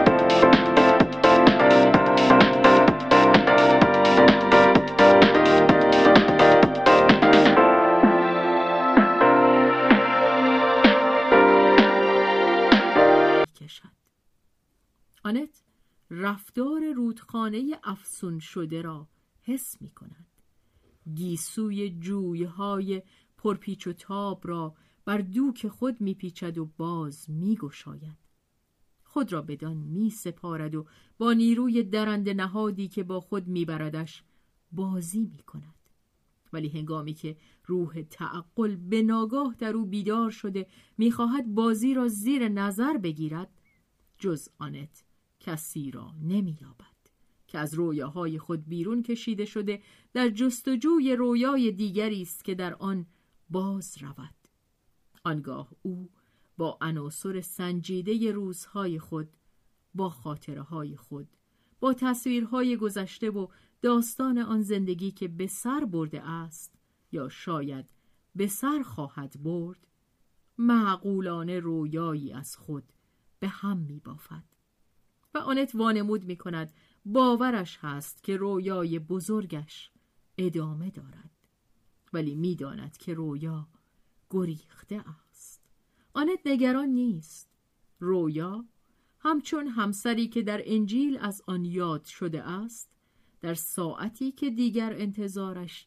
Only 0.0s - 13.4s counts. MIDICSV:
0, 0, Header, 1, 6, 480
1, 0, Start_track
1, 0, Key_signature, -1, "major"
1, 0, Tempo, 468750
1, 68, Time_signature, 4, 2, 24, 8
1, 13767, End_track
2, 0, Start_track
2, 0, Title_t, "Ambient pad"
2, 0, Program_c, 0, 92
2, 0, Note_on_c, 0, 60, 65
2, 0, Note_on_c, 0, 74, 71
2, 0, Note_on_c, 0, 79, 78
2, 200, Note_on_c, 0, 76, 76
2, 677, Note_on_c, 0, 81, 83
2, 742, Note_off_c, 0, 74, 0
2, 742, Note_off_c, 0, 79, 0
2, 1746, Note_off_c, 0, 81, 0
2, 2233, Note_on_c, 0, 74, 79
2, 2617, Note_off_c, 0, 76, 0
2, 2719, Note_on_c, 0, 82, 72
2, 4425, Note_on_c, 0, 70, 91
2, 4581, Note_off_c, 0, 82, 0
2, 4583, Note_off_c, 0, 74, 0
2, 4667, Note_on_c, 0, 79, 86
2, 5878, Note_on_c, 0, 74, 66
2, 6456, Note_off_c, 0, 70, 0
2, 7824, Note_on_c, 0, 88, 65
2, 7956, Note_on_c, 0, 81, 78
2, 8423, Note_off_c, 0, 74, 0
2, 8423, Note_off_c, 0, 79, 0
2, 9427, Note_off_c, 0, 81, 0
2, 9633, Note_on_c, 0, 72, 85
2, 9757, Note_on_c, 0, 74, 73
2, 10234, Note_off_c, 0, 88, 0
2, 10256, Note_on_c, 0, 82, 82
2, 11588, Note_off_c, 0, 60, 0
2, 11590, Note_on_c, 0, 65, 69
2, 11762, Note_on_c, 0, 70, 78
2, 11799, Note_on_c, 0, 79, 75
2, 12262, Note_off_c, 0, 72, 0
2, 12262, Note_off_c, 0, 74, 0
2, 12262, Note_off_c, 0, 82, 0
2, 13271, Note_on_c, 0, 63, 69
2, 13502, Note_on_c, 0, 77, 66
2, 13558, Note_on_c, 0, 74, 71
2, 13767, Note_off_c, 0, 63, 0
2, 13767, Note_off_c, 0, 65, 0
2, 13767, Note_off_c, 0, 70, 0
2, 13767, Note_off_c, 0, 74, 0
2, 13767, Note_off_c, 0, 77, 0
2, 13767, Note_off_c, 0, 79, 0
2, 13767, End_track
3, 0, Start_track
3, 0, Title_t, "String machine"
3, 0, Program_c, 1, 50
3, 7746, Note_on_c, 1, 53, 74
3, 7746, Note_on_c, 1, 76, 75
3, 7747, Note_on_c, 1, 81, 84
3, 9410, Note_off_c, 1, 53, 0
3, 9410, Note_off_c, 1, 76, 0
3, 9410, Note_off_c, 1, 81, 0
3, 9426, Note_on_c, 1, 60, 81
3, 9426, Note_on_c, 1, 70, 73
3, 9427, Note_on_c, 1, 74, 75
3, 9427, Note_on_c, 1, 77, 92
3, 11565, Note_off_c, 1, 60, 0
3, 11565, Note_off_c, 1, 70, 0
3, 11565, Note_off_c, 1, 74, 0
3, 11587, Note_on_c, 1, 67, 78
3, 11589, Note_on_c, 1, 82, 87
3, 13251, Note_off_c, 1, 67, 0
3, 13251, Note_off_c, 1, 82, 0
3, 13266, Note_on_c, 1, 63, 81
3, 13266, Note_on_c, 1, 74, 75
3, 13266, Note_on_c, 1, 79, 88
3, 13767, Note_off_c, 1, 63, 0
3, 13767, Note_off_c, 1, 74, 0
3, 13767, Note_off_c, 1, 77, 0
3, 13767, Note_off_c, 1, 79, 0
3, 13767, End_track
4, 0, Start_track
4, 0, Title_t, "Grand piano"
4, 0, Program_c, 2, 0
4, 65, Note_on_c, 2, 53, 77
4, 66, Note_on_c, 2, 64, 67
4, 66, Note_on_c, 2, 65, 71
4, 66, Note_on_c, 2, 69, 68
4, 66, Note_on_c, 2, 72, 85
4, 403, Note_off_c, 2, 53, 0
4, 403, Note_off_c, 2, 64, 0
4, 403, Note_off_c, 2, 65, 0
4, 403, Note_off_c, 2, 69, 0
4, 403, Note_off_c, 2, 72, 0
4, 432, Note_on_c, 2, 65, 67
4, 433, Note_on_c, 2, 53, 77
4, 433, Note_on_c, 2, 64, 64
4, 433, Note_on_c, 2, 69, 69
4, 433, Note_on_c, 2, 72, 80
4, 759, Note_off_c, 2, 64, 0
4, 759, Note_off_c, 2, 65, 0
4, 759, Note_off_c, 2, 72, 0
4, 760, Note_off_c, 2, 53, 0
4, 760, Note_off_c, 2, 69, 0
4, 785, Note_on_c, 2, 53, 96
4, 786, Note_on_c, 2, 64, 91
4, 786, Note_on_c, 2, 65, 90
4, 786, Note_on_c, 2, 69, 90
4, 786, Note_on_c, 2, 72, 113
4, 958, Note_off_c, 2, 53, 0
4, 958, Note_off_c, 2, 64, 0
4, 958, Note_off_c, 2, 65, 0
4, 958, Note_off_c, 2, 69, 0
4, 958, Note_off_c, 2, 72, 0
4, 1265, Note_on_c, 2, 65, 78
4, 1266, Note_on_c, 2, 53, 86
4, 1266, Note_on_c, 2, 64, 81
4, 1266, Note_on_c, 2, 69, 77
4, 1266, Note_on_c, 2, 72, 97
4, 1603, Note_off_c, 2, 53, 0
4, 1603, Note_off_c, 2, 64, 0
4, 1603, Note_off_c, 2, 65, 0
4, 1603, Note_off_c, 2, 69, 0
4, 1603, Note_off_c, 2, 72, 0
4, 1633, Note_on_c, 2, 48, 92
4, 1633, Note_on_c, 2, 62, 87
4, 1633, Note_on_c, 2, 65, 84
4, 1633, Note_on_c, 2, 70, 86
4, 1633, Note_on_c, 2, 74, 102
4, 1900, Note_off_c, 2, 48, 0
4, 1900, Note_off_c, 2, 62, 0
4, 1900, Note_off_c, 2, 65, 0
4, 1900, Note_off_c, 2, 70, 0
4, 1900, Note_off_c, 2, 74, 0
4, 1986, Note_on_c, 2, 48, 78
4, 1986, Note_on_c, 2, 62, 75
4, 1986, Note_on_c, 2, 65, 72
4, 1986, Note_on_c, 2, 70, 73
4, 1987, Note_on_c, 2, 72, 82
4, 2323, Note_off_c, 2, 48, 0
4, 2323, Note_off_c, 2, 62, 0
4, 2323, Note_off_c, 2, 70, 0
4, 2324, Note_off_c, 2, 65, 0
4, 2324, Note_off_c, 2, 72, 0
4, 2354, Note_on_c, 2, 48, 73
4, 2354, Note_on_c, 2, 62, 67
4, 2354, Note_on_c, 2, 65, 65
4, 2354, Note_on_c, 2, 70, 65
4, 2354, Note_on_c, 2, 72, 85
4, 2680, Note_off_c, 2, 48, 0
4, 2680, Note_off_c, 2, 62, 0
4, 2680, Note_off_c, 2, 65, 0
4, 2680, Note_off_c, 2, 70, 0
4, 2680, Note_off_c, 2, 72, 0
4, 2706, Note_on_c, 2, 65, 92
4, 2706, Note_on_c, 2, 72, 108
4, 2707, Note_on_c, 2, 48, 102
4, 2707, Note_on_c, 2, 62, 95
4, 2707, Note_on_c, 2, 70, 91
4, 2878, Note_off_c, 2, 72, 0
4, 2879, Note_off_c, 2, 48, 0
4, 2879, Note_off_c, 2, 62, 0
4, 2879, Note_off_c, 2, 65, 0
4, 2879, Note_off_c, 2, 70, 0
4, 3186, Note_on_c, 2, 48, 83
4, 3186, Note_on_c, 2, 62, 82
4, 3186, Note_on_c, 2, 65, 77
4, 3186, Note_on_c, 2, 70, 77
4, 3186, Note_on_c, 2, 72, 94
4, 3523, Note_off_c, 2, 48, 0
4, 3523, Note_off_c, 2, 62, 0
4, 3523, Note_off_c, 2, 65, 0
4, 3523, Note_off_c, 2, 70, 0
4, 3523, Note_off_c, 2, 72, 0
4, 3554, Note_on_c, 2, 48, 93
4, 3554, Note_on_c, 2, 62, 85
4, 3554, Note_on_c, 2, 70, 86
4, 3554, Note_on_c, 2, 74, 105
4, 3555, Note_on_c, 2, 65, 88
4, 3820, Note_off_c, 2, 48, 0
4, 3820, Note_off_c, 2, 70, 0
4, 3821, Note_off_c, 2, 62, 0
4, 3821, Note_off_c, 2, 65, 0
4, 3821, Note_off_c, 2, 74, 0
4, 3906, Note_on_c, 2, 55, 79
4, 3906, Note_on_c, 2, 65, 75
4, 3906, Note_on_c, 2, 67, 71
4, 3906, Note_on_c, 2, 70, 71
4, 3906, Note_on_c, 2, 74, 87
4, 4243, Note_off_c, 2, 55, 0
4, 4243, Note_off_c, 2, 65, 0
4, 4243, Note_off_c, 2, 67, 0
4, 4243, Note_off_c, 2, 74, 0
4, 4244, Note_off_c, 2, 70, 0
4, 4273, Note_on_c, 2, 55, 75
4, 4273, Note_on_c, 2, 65, 65
4, 4273, Note_on_c, 2, 67, 64
4, 4273, Note_on_c, 2, 70, 69
4, 4273, Note_on_c, 2, 74, 82
4, 4600, Note_off_c, 2, 55, 0
4, 4600, Note_off_c, 2, 65, 0
4, 4600, Note_off_c, 2, 67, 0
4, 4600, Note_off_c, 2, 70, 0
4, 4600, Note_off_c, 2, 74, 0
4, 4625, Note_on_c, 2, 55, 103
4, 4626, Note_on_c, 2, 65, 90
4, 4626, Note_on_c, 2, 67, 94
4, 4626, Note_on_c, 2, 70, 96
4, 4626, Note_on_c, 2, 74, 110
4, 4798, Note_off_c, 2, 55, 0
4, 4798, Note_off_c, 2, 65, 0
4, 4798, Note_off_c, 2, 67, 0
4, 4798, Note_off_c, 2, 70, 0
4, 4798, Note_off_c, 2, 74, 0
4, 5106, Note_on_c, 2, 55, 90
4, 5106, Note_on_c, 2, 65, 76
4, 5106, Note_on_c, 2, 67, 81
4, 5106, Note_on_c, 2, 70, 78
4, 5106, Note_on_c, 2, 74, 97
4, 5443, Note_off_c, 2, 55, 0
4, 5443, Note_off_c, 2, 65, 0
4, 5443, Note_off_c, 2, 67, 0
4, 5443, Note_off_c, 2, 70, 0
4, 5443, Note_off_c, 2, 74, 0
4, 5473, Note_on_c, 2, 51, 93
4, 5473, Note_on_c, 2, 63, 87
4, 5473, Note_on_c, 2, 65, 85
4, 5474, Note_on_c, 2, 67, 89
4, 5474, Note_on_c, 2, 75, 106
4, 5740, Note_off_c, 2, 51, 0
4, 5740, Note_off_c, 2, 63, 0
4, 5740, Note_off_c, 2, 65, 0
4, 5740, Note_off_c, 2, 67, 0
4, 5740, Note_off_c, 2, 75, 0
4, 5826, Note_on_c, 2, 51, 82
4, 5826, Note_on_c, 2, 63, 73
4, 5826, Note_on_c, 2, 65, 72
4, 5826, Note_on_c, 2, 67, 73
4, 5826, Note_on_c, 2, 74, 85
4, 6164, Note_off_c, 2, 51, 0
4, 6164, Note_off_c, 2, 63, 0
4, 6164, Note_off_c, 2, 65, 0
4, 6164, Note_off_c, 2, 67, 0
4, 6164, Note_off_c, 2, 74, 0
4, 6194, Note_on_c, 2, 51, 75
4, 6194, Note_on_c, 2, 63, 66
4, 6194, Note_on_c, 2, 65, 69
4, 6194, Note_on_c, 2, 67, 67
4, 6194, Note_on_c, 2, 74, 84
4, 6520, Note_off_c, 2, 51, 0
4, 6520, Note_off_c, 2, 63, 0
4, 6520, Note_off_c, 2, 65, 0
4, 6520, Note_off_c, 2, 67, 0
4, 6520, Note_off_c, 2, 74, 0
4, 6546, Note_on_c, 2, 51, 102
4, 6546, Note_on_c, 2, 63, 88
4, 6546, Note_on_c, 2, 65, 90
4, 6546, Note_on_c, 2, 67, 87
4, 6546, Note_on_c, 2, 74, 105
4, 6718, Note_off_c, 2, 51, 0
4, 6718, Note_off_c, 2, 63, 0
4, 6718, Note_off_c, 2, 65, 0
4, 6718, Note_off_c, 2, 67, 0
4, 6718, Note_off_c, 2, 74, 0
4, 7026, Note_on_c, 2, 51, 89
4, 7026, Note_on_c, 2, 65, 80
4, 7026, Note_on_c, 2, 67, 82
4, 7027, Note_on_c, 2, 63, 82
4, 7027, Note_on_c, 2, 72, 101
4, 7296, Note_off_c, 2, 51, 0
4, 7296, Note_off_c, 2, 63, 0
4, 7296, Note_off_c, 2, 65, 0
4, 7296, Note_off_c, 2, 67, 0
4, 7296, Note_off_c, 2, 72, 0
4, 7394, Note_on_c, 2, 51, 81
4, 7394, Note_on_c, 2, 63, 75
4, 7394, Note_on_c, 2, 65, 72
4, 7394, Note_on_c, 2, 67, 72
4, 7394, Note_on_c, 2, 77, 89
4, 7557, Note_off_c, 2, 51, 0
4, 7557, Note_off_c, 2, 63, 0
4, 7557, Note_off_c, 2, 65, 0
4, 7557, Note_off_c, 2, 67, 0
4, 7557, Note_off_c, 2, 77, 0
4, 7746, Note_on_c, 2, 72, 80
4, 7747, Note_on_c, 2, 53, 74
4, 7747, Note_on_c, 2, 64, 67
4, 7747, Note_on_c, 2, 65, 66
4, 7747, Note_on_c, 2, 69, 65
4, 9400, Note_off_c, 2, 53, 0
4, 9400, Note_off_c, 2, 64, 0
4, 9400, Note_off_c, 2, 65, 0
4, 9400, Note_off_c, 2, 69, 0
4, 9400, Note_off_c, 2, 72, 0
4, 9427, Note_on_c, 2, 48, 70
4, 9427, Note_on_c, 2, 62, 65
4, 9427, Note_on_c, 2, 65, 65
4, 9427, Note_on_c, 2, 70, 66
4, 9427, Note_on_c, 2, 72, 80
4, 11560, Note_off_c, 2, 48, 0
4, 11560, Note_off_c, 2, 62, 0
4, 11560, Note_off_c, 2, 65, 0
4, 11560, Note_off_c, 2, 70, 0
4, 11560, Note_off_c, 2, 72, 0
4, 11587, Note_on_c, 2, 62, 69
4, 11587, Note_on_c, 2, 67, 72
4, 11588, Note_on_c, 2, 55, 74
4, 11588, Note_on_c, 2, 65, 67
4, 11588, Note_on_c, 2, 70, 84
4, 13240, Note_off_c, 2, 55, 0
4, 13240, Note_off_c, 2, 62, 0
4, 13240, Note_off_c, 2, 65, 0
4, 13240, Note_off_c, 2, 67, 0
4, 13240, Note_off_c, 2, 70, 0
4, 13266, Note_on_c, 2, 51, 74
4, 13266, Note_on_c, 2, 63, 69
4, 13266, Note_on_c, 2, 65, 70
4, 13266, Note_on_c, 2, 67, 69
4, 13266, Note_on_c, 2, 74, 81
4, 13767, Note_off_c, 2, 51, 0
4, 13767, Note_off_c, 2, 63, 0
4, 13767, Note_off_c, 2, 65, 0
4, 13767, Note_off_c, 2, 67, 0
4, 13767, Note_off_c, 2, 74, 0
4, 13767, End_track
5, 0, Start_track
5, 0, Title_t, "Analog synth bass"
5, 0, Program_c, 3, 38
5, 67, Note_on_c, 3, 29, 101
5, 409, Note_off_c, 3, 29, 0
5, 434, Note_on_c, 3, 29, 95
5, 764, Note_off_c, 3, 29, 0
5, 786, Note_on_c, 3, 29, 94
5, 936, Note_off_c, 3, 29, 0
5, 1265, Note_on_c, 3, 29, 98
5, 1608, Note_off_c, 3, 29, 0
5, 1634, Note_on_c, 3, 36, 97
5, 1964, Note_off_c, 3, 36, 0
5, 1987, Note_on_c, 3, 36, 93
5, 2329, Note_off_c, 3, 36, 0
5, 2354, Note_on_c, 3, 36, 92
5, 2685, Note_off_c, 3, 36, 0
5, 2708, Note_on_c, 3, 36, 97
5, 2857, Note_off_c, 3, 36, 0
5, 3187, Note_on_c, 3, 36, 100
5, 3529, Note_off_c, 3, 36, 0
5, 3554, Note_on_c, 3, 36, 94
5, 3885, Note_off_c, 3, 36, 0
5, 3907, Note_on_c, 3, 31, 94
5, 4249, Note_off_c, 3, 31, 0
5, 4275, Note_on_c, 3, 31, 96
5, 4605, Note_off_c, 3, 31, 0
5, 4628, Note_on_c, 3, 31, 97
5, 4777, Note_off_c, 3, 31, 0
5, 5108, Note_on_c, 3, 43, 96
5, 5449, Note_off_c, 3, 43, 0
5, 5475, Note_on_c, 3, 27, 102
5, 5805, Note_off_c, 3, 27, 0
5, 5827, Note_on_c, 3, 27, 92
5, 6169, Note_off_c, 3, 27, 0
5, 6196, Note_on_c, 3, 27, 95
5, 6525, Note_off_c, 3, 27, 0
5, 6549, Note_on_c, 3, 27, 94
5, 6697, Note_off_c, 3, 27, 0
5, 7028, Note_on_c, 3, 27, 98
5, 7370, Note_off_c, 3, 27, 0
5, 7396, Note_on_c, 3, 39, 98
5, 7725, Note_off_c, 3, 39, 0
5, 13767, End_track
6, 0, Start_track
6, 0, Title_t, "Drums"
6, 65, Note_on_c, 9, 42, 66
6, 66, Note_on_c, 9, 36, 121
6, 167, Note_off_c, 9, 42, 0
6, 169, Note_off_c, 9, 36, 0
6, 193, Note_on_c, 9, 42, 37
6, 295, Note_off_c, 9, 42, 0
6, 305, Note_on_c, 9, 46, 114
6, 407, Note_off_c, 9, 46, 0
6, 432, Note_on_c, 9, 42, 40
6, 535, Note_off_c, 9, 42, 0
6, 540, Note_on_c, 9, 38, 111
6, 544, Note_on_c, 9, 42, 61
6, 546, Note_on_c, 9, 36, 116
6, 643, Note_off_c, 9, 38, 0
6, 647, Note_off_c, 9, 42, 0
6, 649, Note_off_c, 9, 36, 0
6, 673, Note_on_c, 9, 42, 37
6, 775, Note_off_c, 9, 42, 0
6, 785, Note_on_c, 9, 46, 107
6, 887, Note_off_c, 9, 46, 0
6, 913, Note_on_c, 9, 42, 37
6, 1016, Note_off_c, 9, 42, 0
6, 1025, Note_on_c, 9, 42, 63
6, 1026, Note_on_c, 9, 36, 118
6, 1127, Note_off_c, 9, 42, 0
6, 1128, Note_off_c, 9, 36, 0
6, 1153, Note_on_c, 9, 42, 36
6, 1255, Note_off_c, 9, 42, 0
6, 1265, Note_on_c, 9, 46, 104
6, 1368, Note_off_c, 9, 46, 0
6, 1394, Note_on_c, 9, 42, 38
6, 1497, Note_off_c, 9, 42, 0
6, 1503, Note_on_c, 9, 38, 117
6, 1506, Note_on_c, 9, 36, 125
6, 1507, Note_on_c, 9, 42, 64
6, 1606, Note_off_c, 9, 38, 0
6, 1608, Note_off_c, 9, 36, 0
6, 1610, Note_off_c, 9, 42, 0
6, 1634, Note_on_c, 9, 42, 38
6, 1736, Note_off_c, 9, 42, 0
6, 1747, Note_on_c, 9, 46, 108
6, 1849, Note_off_c, 9, 46, 0
6, 1875, Note_on_c, 9, 42, 38
6, 1977, Note_off_c, 9, 42, 0
6, 1986, Note_on_c, 9, 36, 118
6, 1987, Note_on_c, 9, 42, 65
6, 2089, Note_off_c, 9, 36, 0
6, 2090, Note_off_c, 9, 42, 0
6, 2113, Note_on_c, 9, 42, 38
6, 2216, Note_off_c, 9, 42, 0
6, 2226, Note_on_c, 9, 46, 110
6, 2329, Note_off_c, 9, 46, 0
6, 2354, Note_on_c, 9, 42, 40
6, 2457, Note_off_c, 9, 42, 0
6, 2462, Note_on_c, 9, 38, 110
6, 2466, Note_on_c, 9, 36, 114
6, 2466, Note_on_c, 9, 42, 63
6, 2564, Note_off_c, 9, 38, 0
6, 2568, Note_off_c, 9, 42, 0
6, 2569, Note_off_c, 9, 36, 0
6, 2594, Note_on_c, 9, 42, 41
6, 2696, Note_off_c, 9, 42, 0
6, 2705, Note_on_c, 9, 46, 102
6, 2808, Note_off_c, 9, 46, 0
6, 2834, Note_on_c, 9, 42, 41
6, 2936, Note_off_c, 9, 42, 0
6, 2947, Note_on_c, 9, 36, 109
6, 2947, Note_on_c, 9, 42, 65
6, 3049, Note_off_c, 9, 36, 0
6, 3049, Note_off_c, 9, 42, 0
6, 3074, Note_on_c, 9, 42, 40
6, 3177, Note_off_c, 9, 42, 0
6, 3186, Note_on_c, 9, 46, 100
6, 3289, Note_off_c, 9, 46, 0
6, 3313, Note_on_c, 9, 42, 38
6, 3415, Note_off_c, 9, 42, 0
6, 3423, Note_on_c, 9, 38, 113
6, 3427, Note_on_c, 9, 36, 114
6, 3427, Note_on_c, 9, 42, 70
6, 3525, Note_off_c, 9, 38, 0
6, 3529, Note_off_c, 9, 36, 0
6, 3529, Note_off_c, 9, 42, 0
6, 3555, Note_on_c, 9, 42, 39
6, 3657, Note_off_c, 9, 42, 0
6, 3667, Note_on_c, 9, 46, 104
6, 3769, Note_off_c, 9, 46, 0
6, 3794, Note_on_c, 9, 42, 42
6, 3897, Note_off_c, 9, 42, 0
6, 3906, Note_on_c, 9, 42, 72
6, 3907, Note_on_c, 9, 36, 120
6, 4009, Note_off_c, 9, 36, 0
6, 4009, Note_off_c, 9, 42, 0
6, 4034, Note_on_c, 9, 42, 40
6, 4137, Note_off_c, 9, 42, 0
6, 4146, Note_on_c, 9, 46, 102
6, 4249, Note_off_c, 9, 46, 0
6, 4273, Note_on_c, 9, 42, 42
6, 4375, Note_off_c, 9, 42, 0
6, 4382, Note_on_c, 9, 38, 112
6, 4386, Note_on_c, 9, 42, 67
6, 4387, Note_on_c, 9, 36, 110
6, 4484, Note_off_c, 9, 38, 0
6, 4488, Note_off_c, 9, 42, 0
6, 4489, Note_off_c, 9, 36, 0
6, 4513, Note_on_c, 9, 42, 39
6, 4616, Note_off_c, 9, 42, 0
6, 4625, Note_on_c, 9, 46, 102
6, 4727, Note_off_c, 9, 46, 0
6, 4753, Note_on_c, 9, 42, 41
6, 4856, Note_off_c, 9, 42, 0
6, 4866, Note_on_c, 9, 42, 66
6, 4867, Note_on_c, 9, 36, 109
6, 4969, Note_off_c, 9, 36, 0
6, 4969, Note_off_c, 9, 42, 0
6, 4994, Note_on_c, 9, 42, 40
6, 5096, Note_off_c, 9, 42, 0
6, 5106, Note_on_c, 9, 46, 98
6, 5208, Note_off_c, 9, 46, 0
6, 5234, Note_on_c, 9, 42, 39
6, 5336, Note_off_c, 9, 42, 0
6, 5343, Note_on_c, 9, 38, 119
6, 5347, Note_on_c, 9, 36, 114
6, 5347, Note_on_c, 9, 42, 71
6, 5445, Note_off_c, 9, 38, 0
6, 5449, Note_off_c, 9, 36, 0
6, 5449, Note_off_c, 9, 42, 0
6, 5474, Note_on_c, 9, 42, 41
6, 5576, Note_off_c, 9, 42, 0
6, 5586, Note_on_c, 9, 46, 103
6, 5689, Note_off_c, 9, 46, 0
6, 5714, Note_on_c, 9, 42, 41
6, 5817, Note_off_c, 9, 42, 0
6, 5826, Note_on_c, 9, 36, 115
6, 5827, Note_on_c, 9, 42, 70
6, 5929, Note_off_c, 9, 36, 0
6, 5930, Note_off_c, 9, 42, 0
6, 5954, Note_on_c, 9, 42, 40
6, 6056, Note_off_c, 9, 42, 0
6, 6067, Note_on_c, 9, 46, 106
6, 6169, Note_off_c, 9, 46, 0
6, 6194, Note_on_c, 9, 42, 42
6, 6297, Note_off_c, 9, 42, 0
6, 6303, Note_on_c, 9, 38, 115
6, 6306, Note_on_c, 9, 36, 115
6, 6306, Note_on_c, 9, 42, 67
6, 6405, Note_off_c, 9, 38, 0
6, 6409, Note_off_c, 9, 36, 0
6, 6409, Note_off_c, 9, 42, 0
6, 6433, Note_on_c, 9, 42, 44
6, 6434, Note_on_c, 9, 36, 59
6, 6535, Note_off_c, 9, 42, 0
6, 6536, Note_off_c, 9, 36, 0
6, 6546, Note_on_c, 9, 46, 102
6, 6648, Note_off_c, 9, 46, 0
6, 6673, Note_on_c, 9, 42, 42
6, 6776, Note_off_c, 9, 42, 0
6, 6786, Note_on_c, 9, 36, 115
6, 6786, Note_on_c, 9, 42, 70
6, 6888, Note_off_c, 9, 42, 0
6, 6889, Note_off_c, 9, 36, 0
6, 6914, Note_on_c, 9, 42, 41
6, 7016, Note_off_c, 9, 42, 0
6, 7026, Note_on_c, 9, 46, 103
6, 7129, Note_off_c, 9, 46, 0
6, 7154, Note_on_c, 9, 42, 43
6, 7256, Note_off_c, 9, 42, 0
6, 7263, Note_on_c, 9, 38, 123
6, 7266, Note_on_c, 9, 36, 113
6, 7267, Note_on_c, 9, 42, 69
6, 7365, Note_off_c, 9, 38, 0
6, 7369, Note_off_c, 9, 36, 0
6, 7369, Note_off_c, 9, 42, 0
6, 7394, Note_on_c, 9, 38, 54
6, 7394, Note_on_c, 9, 42, 41
6, 7497, Note_off_c, 9, 38, 0
6, 7497, Note_off_c, 9, 42, 0
6, 7506, Note_on_c, 9, 38, 80
6, 7506, Note_on_c, 9, 46, 109
6, 7609, Note_off_c, 9, 38, 0
6, 7609, Note_off_c, 9, 46, 0
6, 7634, Note_on_c, 9, 38, 82
6, 7634, Note_on_c, 9, 42, 44
6, 7736, Note_off_c, 9, 38, 0
6, 7736, Note_off_c, 9, 42, 0
6, 8222, Note_on_c, 9, 38, 118
6, 8324, Note_off_c, 9, 38, 0
6, 9183, Note_on_c, 9, 38, 120
6, 9285, Note_off_c, 9, 38, 0
6, 10143, Note_on_c, 9, 38, 122
6, 10245, Note_off_c, 9, 38, 0
6, 11103, Note_on_c, 9, 38, 125
6, 11206, Note_off_c, 9, 38, 0
6, 12063, Note_on_c, 9, 38, 116
6, 12165, Note_off_c, 9, 38, 0
6, 13023, Note_on_c, 9, 38, 120
6, 13126, Note_off_c, 9, 38, 0
6, 13767, End_track
0, 0, End_of_file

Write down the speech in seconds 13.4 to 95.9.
کشد. آنت رفتار رودخانه افسون شده را حس می کند. گیسوی جویهای پرپیچ و تاب را بر دوک خود میپیچد و باز میگشاید خود را بدان می سپارد و با نیروی درند نهادی که با خود میبردش بازی می کند. ولی هنگامی که روح تعقل به ناگاه در او بیدار شده می‌خواهد بازی را زیر نظر بگیرد جز آنت کسی را نمییابد که از رویاهای خود بیرون کشیده شده در جستجوی رویای دیگری است که در آن باز رود. آنگاه او با عناصر سنجیده روزهای خود با خاطره های خود با تصویرهای گذشته و داستان آن زندگی که به سر برده است یا شاید به سر خواهد برد معقولانه رویایی از خود به هم می بافد و آنت وانمود می کند باورش هست که رویای بزرگش ادامه دارد. ولی می‌داند که رویا گریخته است. آنت نگران نیست. رویا همچون همسری که در انجیل از آن یاد شده است در ساعتی که دیگر انتظارش